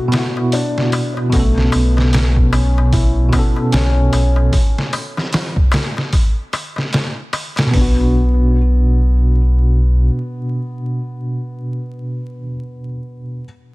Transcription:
0.00 0.08 B2 medium
0.00 1.33 A3 loud
0.00 0.12 B3 medium
0.00 1.35 B3 medium
0.00 0.53 D4 medium
0.00 0.10 E4 medium
0.00 0.12 F#4 medium
0.00 0.50 F#4 medium
0.08 1.27 B2 medium
0.08 1.29 B3 medium
0.08 open hi-hat medium
0.13 1.30 E4 medium
0.13 snare loud
0.13 darbuka tek medium
0.19 1.32 F#4 medium
0.37 darbuka tek soft
0.52 1.30 D4 loud
0.52 open hi-hat medium
0.52 darbuka tek soft
0.78 snare soft
0.92 open hi-hat medium
0.92 darbuka tek medium
1.17 darbuka tek soft
1.29 1.69 B1 loud
1.29 3.27 B2 medium
1.29 1.70 A3 medium
1.29 3.29 B3 medium
1.29 kick loud
1.29 open hi-hat medium
1.33 3.31 C#4 medium
1.33 darbuka tek soft
1.39 3.32 A4 medium
1.58 snare soft
1.72 3.30 B1 medium
1.72 2.12 B3 medium
1.72 open hi-hat medium
1.72 darbuka tek medium
1.97 snare soft
1.97 darbuka tek soft
2.13 snare loud
2.13 open hi-hat medium
2.13 darbuka tek soft
2.37 kick medium
2.53 2.91 C#4 medium
2.53 open hi-hat medium
2.53 darbuka tek medium
2.78 darbuka tek soft
2.92 3.70 E4 medium
2.92 kick loud
2.92 open hi-hat medium
2.92 darbuka tek soft
3.29 4.47 B2 medium
3.29 4.49 B3 medium
3.29 kick medium
3.29 open hi-hat medium
3.29 darbuka tek medium
3.36 4.50 C#4 medium
3.36 4.52 A4 medium
3.56 darbuka tek soft
3.72 4.09 B1 medium
3.72 4.49 C#4 medium
3.72 snare loud
3.72 open hi-hat medium
3.72 darbuka tek soft
4.13 4.49 B1 medium
4.13 open hi-hat medium
4.13 darbuka tek medium
4.36 darbuka tek soft
4.53 kick loud
4.53 open hi-hat medium
4.53 darbuka tek soft
4.78 snare soft
4.93 open hi-hat medium
4.93 darbuka tek medium
5.17 snare soft
5.17 darbuka tek soft
5.33 snare loud
5.33 open hi-hat medium
5.33 darbuka tek soft
5.56 kick medium
5.72 snare loud
5.72 open hi-hat medium
5.72 darbuka tek medium
5.97 snare soft
5.97 darbuka tek soft
6.13 kick loud
6.13 open hi-hat medium
6.13 darbuka tek soft
6.53 open hi-hat medium
6.53 darbuka tek medium
6.76 snare soft
6.76 darbuka tek soft
6.93 snare loud
6.93 open hi-hat medium
6.93 darbuka tek soft
7.33 open hi-hat medium
7.33 darbuka tek medium
7.56 snare loud
7.56 open hi-hat medium
7.56 darbuka tek soft
7.66 12.36 B2 medium
7.71 10.10 B1 medium
7.71 12.38 B3 medium
7.71 8.11 B3 medium
7.71 kick loud
7.71 floor tom medium
7.71 open hi-hat medium
7.76 12.41 D4 medium
7.81 12.43 F#4 medium

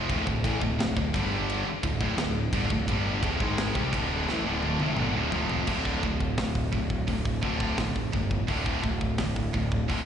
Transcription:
0.09 0.26 D1 medium
0.09 0.26 D2 loud
0.09 0.26 A2 loud
0.09 kick loud
0.09 ride medium
0.27 0.43 D1 medium
0.27 0.44 D2 medium
0.27 0.43 A2 medium
0.27 kick loud
0.44 0.60 A1 medium
0.44 0.60 A2 medium
0.44 0.61 E3 loud
0.44 kick loud
0.44 ride medium
0.61 0.78 D1 medium
0.61 0.77 D2 medium
0.61 0.78 A2 medium
0.61 kick loud
0.78 0.95 D1 medium
0.78 0.96 D2 medium
0.78 0.96 A2 medium
0.78 snare loud
0.78 ride medium
0.97 1.13 D1 medium
0.97 1.13 D2 medium
0.97 1.14 A2 medium
0.97 kick loud
1.13 1.63 G1 loud
1.13 1.64 G2 medium
1.13 1.65 D3 loud
1.13 1.65 G3 medium
1.13 kick loud
1.13 ride medium
1.50 ride medium
1.66 muted picked electric bass stroke soft
1.66 muted distorted electric guitar stroke medium
1.83 1.99 D1 medium
1.83 2.00 D2 medium
1.83 2.01 A2 medium
1.83 kick loud
1.83 ride medium
2.01 2.16 D1 loud
2.01 2.17 D2 medium
2.01 2.18 A2 loud
2.01 kick loud
2.17 2.50 D1 medium
2.17 2.47 D2 medium
2.17 snare loud
2.17 ride loud
2.21 2.47 A2 medium
2.53 2.69 G1 medium
2.53 2.69 G2 medium
2.53 2.70 D3 loud
2.53 kick loud
2.53 ride medium
2.70 2.87 D1 medium
2.70 2.88 D2 medium
2.70 2.89 A2 medium
2.70 kick medium
2.88 3.20 G1 loud
2.88 3.22 G2 medium
2.88 3.23 D3 loud
2.88 3.23 G3 loud
2.88 kick medium
2.88 ride medium
3.23 3.39 D1 loud
3.23 3.40 D2 loud
3.23 3.40 A2 loud
3.23 kick loud
3.23 ride medium
3.40 3.73 G#1 medium
3.40 3.74 G#2 loud
3.40 3.75 D#3 loud
3.40 3.75 G#3 loud
3.40 kick loud
3.58 snare loud
3.58 ride loud
3.75 3.91 C2 loud
3.75 3.92 C3 loud
3.75 3.92 G3 loud
3.75 kick loud
3.93 4.25 D1 medium
3.93 4.27 D2 medium
3.93 4.27 A2 medium
3.93 4.27 D3 loud
3.93 kick loud
3.93 ride medium
4.26 4.43 A1 loud
4.26 4.44 A2 medium
4.26 4.45 E3 loud
4.26 snare medium
4.44 4.77 D1 loud
4.44 4.79 D2 medium
4.44 4.79 A2 medium
4.44 4.80 D3 medium
4.63 high tom medium
4.79 4.96 F1 loud
4.79 4.97 F2 loud
4.79 4.98 C3 loud
4.79 high tom medium
4.97 5.13 G1 loud
4.97 5.15 G2 medium
4.97 5.15 D3 loud
4.97 mid tom medium
5.16 5.32 D1 medium
5.16 5.32 D2 medium
5.16 5.32 A2 loud
5.32 5.65 F1 medium
5.32 5.66 F2 medium
5.32 5.67 C3 loud
5.32 5.67 F3 loud
5.32 floor tom loud
5.50 floor tom loud
5.67 5.98 D1 loud
5.67 6.00 D2 medium
5.67 6.01 A2 loud
5.67 6.01 D3 loud
5.67 kick medium
5.67 crash medium
5.85 kick medium
6.03 6.33 D1 medium
6.03 6.34 D2 medium
6.03 6.35 A2 medium
6.03 kick medium
6.20 kick medium
6.38 6.68 D1 medium
6.38 6.69 D2 medium
6.38 6.69 A2 medium
6.38 kick medium
6.38 snare loud
6.38 open hi-hat medium
6.55 kick medium
6.73 7.03 D1 medium
6.73 7.05 D2 medium
6.73 7.05 A2 medium
6.73 kick medium
6.90 kick medium
7.08 7.38 D1 medium
7.08 7.40 D2 medium
7.08 7.40 A2 loud
7.08 kick medium
7.08 open hi-hat medium
7.25 kick medium
7.43 7.73 D1 medium
7.43 7.76 D2 medium
7.43 7.76 A2 medium
7.43 7.77 D3 loud
7.43 kick medium
7.60 kick medium
7.78 8.08 F1 medium
7.78 8.10 D2 medium
7.78 8.10 A2 medium
7.78 kick medium
7.78 snare loud
7.78 open hi-hat medium
7.96 kick medium
8.13 8.43 G1 medium
8.13 8.45 D2 medium
8.13 8.45 A2 medium
8.13 kick medium
8.31 kick medium
8.48 8.78 D1 loud
8.48 8.81 D2 medium
8.48 8.82 A2 medium
8.48 8.82 D3 loud
8.48 kick medium
8.48 open hi-hat medium
8.66 kick medium
8.83 9.14 D1 medium
8.83 9.14 D2 medium
8.83 9.15 A2 medium
8.83 kick medium
9.01 kick medium
9.18 9.49 D1 medium
9.18 9.50 D2 medium
9.18 9.51 A2 medium
9.18 kick medium
9.18 snare loud
9.18 open hi-hat medium
9.36 kick medium
9.54 9.84 D1 medium
9.54 9.86 D2 medium
9.54 9.85 A2 medium
9.54 kick medium
9.72 kick medium
9.89 10.05 D1 medium
9.89 10.05 D2 medium
9.89 10.05 A2 loud
9.89 10.05 D3 loud
9.89 kick medium
9.89 open hi-hat medium

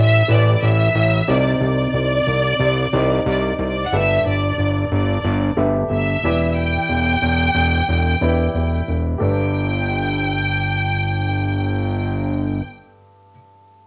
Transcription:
0.00 0.23 A1 medium
0.00 1.29 A2 medium
0.00 0.28 E4 medium
0.00 0.28 G4 medium
0.00 0.28 A4 medium
0.00 1.28 C5 medium
0.00 0.30 E5 medium
0.28 0.56 A1 loud
0.28 1.06 E4 medium
0.28 1.06 G4 medium
0.28 1.06 A4 medium
0.28 1.06 B4 medium
0.28 0.62 D5 medium
0.63 0.89 A1 medium
0.63 1.28 E5 medium
0.95 1.22 A1 medium
1.28 1.55 C2 loud
1.28 2.23 C3 medium
1.28 2.32 D#4 medium
1.28 2.32 G4 medium
1.28 2.32 C5 medium
1.28 2.32 D5 medium
1.28 1.61 D5 medium
1.61 1.88 C2 medium
1.61 3.22 D5 medium
1.94 2.21 C2 medium
2.27 2.54 C2 medium
2.60 2.87 C2 loud
2.93 3.20 C2 loud
2.93 3.71 D#4 medium
2.93 3.71 G4 medium
2.93 3.71 C5 medium
2.93 3.71 D5 medium
3.26 3.53 C2 loud
3.26 3.57 D5 medium
3.59 3.86 C2 medium
3.59 3.84 D5 medium
3.85 3.92 F#5 medium
3.93 4.19 G1 loud
3.93 4.88 G2 medium
3.93 4.97 G4 medium
3.93 4.97 A4 medium
3.93 4.97 B4 soft
3.93 4.97 D5 medium
3.93 4.26 E5 medium
4.26 4.53 G1 medium
4.26 4.88 D5 medium
4.58 4.85 G1 medium
4.92 5.18 G1 medium
4.92 5.54 D5 medium
5.24 5.51 G1 loud
5.57 5.84 G1 medium
5.57 6.23 G4 medium
5.57 6.23 A4 medium
5.57 6.23 B4 soft
5.57 6.23 E5 medium
5.90 6.17 G1 medium
5.90 6.53 E5 medium
6.24 6.78 E1 medium
6.24 7.19 E3 medium
6.24 7.29 E4 medium
6.24 7.30 G4 medium
6.24 7.30 B4 medium
6.24 7.30 D5 medium
6.57 8.88 G5 medium
6.89 7.16 E1 medium
7.22 7.49 E1 medium
7.55 7.82 E1 medium
7.88 8.16 E1 medium
8.21 8.48 E1 medium
8.21 9.00 E4 medium
8.21 9.00 G4 medium
8.21 9.00 B4 medium
8.21 9.00 D5 medium
8.54 8.82 E1 medium
8.88 9.15 E1 medium
9.18 12.61 G1 medium
9.18 13.31 G2 medium
9.18 13.30 G4 medium
9.18 13.31 A4 medium
9.18 13.31 B4 medium
9.18 12.62 G5 medium
9.22 13.32 D5 medium

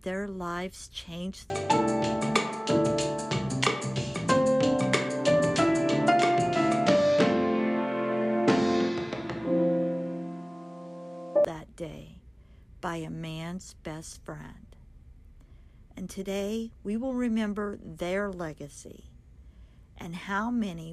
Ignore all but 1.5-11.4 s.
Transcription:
1.50 1.72 G1 medium
1.50 1.72 A3 soft
1.50 1.72 D4 medium
1.50 1.73 E4 medium
1.50 1.67 G4 medium
1.50 4.31 D5 medium
1.50 4.31 E5 medium
1.50 1.72 G5 medium
1.55 cross-stick soft
1.55 maracas soft
1.70 1.99 C2 loud
1.70 2.64 A3 soft
1.70 2.64 D4 soft
1.70 2.64 E4 medium
1.70 2.32 A4 medium
1.70 2.31 A5 medium
1.70 kick loud
1.70 closed hi-hat medium
1.70 maracas medium
1.88 maracas soft
2.02 kick medium
2.02 closed hi-hat medium
2.21 2.35 D2 medium
2.21 cross-stick soft
2.21 maracas soft
2.36 finger snap medium
2.36 cross-stick medium
2.36 closed hi-hat medium
2.36 maracas medium
2.53 maracas soft
2.67 3.12 D2 medium
2.67 2.97 A3 soft
2.67 2.97 D4 soft
2.67 2.97 E4 soft
2.67 kick loud
2.67 closed hi-hat medium
2.67 maracas soft
2.85 kick medium
2.85 maracas soft
2.98 closed hi-hat medium
2.98 maracas medium
3.19 maracas soft
3.31 3.47 C2 medium
3.31 kick medium
3.31 cross-stick soft
3.31 closed hi-hat medium
3.50 3.63 C3 medium
3.50 maracas soft
3.63 finger snap medium
3.63 cross-stick loud
3.63 closed hi-hat medium
3.63 maracas medium
3.82 3.96 C2 medium
3.82 maracas soft
3.96 kick medium
3.96 open hi-hat soft
4.15 4.28 A1 medium
4.15 cross-stick soft
4.15 maracas soft
4.27 4.58 D2 loud
4.27 9.40 C3 medium
4.27 6.84 D3 medium
4.27 4.60 C4 medium
4.27 6.84 D4 medium
4.27 5.28 C5 medium
4.27 kick loud
4.27 closed hi-hat medium
4.27 maracas medium
4.46 maracas soft
4.61 6.83 D3 soft
4.61 6.83 C4 soft
4.61 kick medium
4.61 closed hi-hat medium
4.79 4.92 C2 medium
4.79 cross-stick soft
4.79 maracas soft
4.93 finger snap medium
4.93 cross-stick medium
4.93 closed hi-hat medium
4.93 maracas medium
5.10 maracas soft
5.25 5.83 E2 medium
5.25 5.34 D4 medium
5.25 5.33 D5 medium
5.25 kick medium
5.25 closed hi-hat medium
5.25 maracas soft
5.42 kick medium
5.42 maracas soft
5.56 6.05 E4 medium
5.56 6.09 E5 medium
5.56 kick medium
5.56 closed hi-hat medium
5.56 maracas medium
5.75 maracas soft
5.89 6.19 D2 medium
5.89 cross-stick soft
5.89 closed hi-hat medium
6.07 6.52 F4 medium
6.07 6.56 F5 loud
6.07 maracas soft
6.19 finger snap medium
6.19 cross-stick medium
6.19 closed hi-hat medium
6.19 maracas medium
6.38 6.52 A1 medium
6.38 kick loud
6.38 maracas soft
6.53 6.87 D2 medium
6.53 6.85 E4 medium
6.53 6.85 E5 medium
6.53 open hi-hat soft
6.71 cross-stick soft
6.71 maracas soft
6.86 7.09 G1 medium
6.86 8.78 A3 medium
6.86 7.10 D4 medium
6.86 8.78 F4 medium
6.86 7.09 D5 medium
6.86 kick medium
6.86 snare medium
6.86 crash medium
7.19 7.42 G1 loud
7.19 7.42 A3 medium
7.19 7.42 C4 medium
7.19 7.42 F4 medium
7.19 kick loud
7.19 snare loud
8.47 8.71 G1 medium
8.47 8.70 A3 medium
8.47 8.70 C4 medium
8.47 8.71 F4 medium
8.47 kick loud
8.47 snare medium
8.47 crash medium
8.80 mid tom medium
8.98 mid tom medium
9.13 floor tom medium
9.30 floor tom medium
9.45 10.38 F3 soft
9.45 10.38 C4 soft
9.45 10.38 E4 soft
9.45 11.44 C5 medium
11.35 11.45 D5 medium

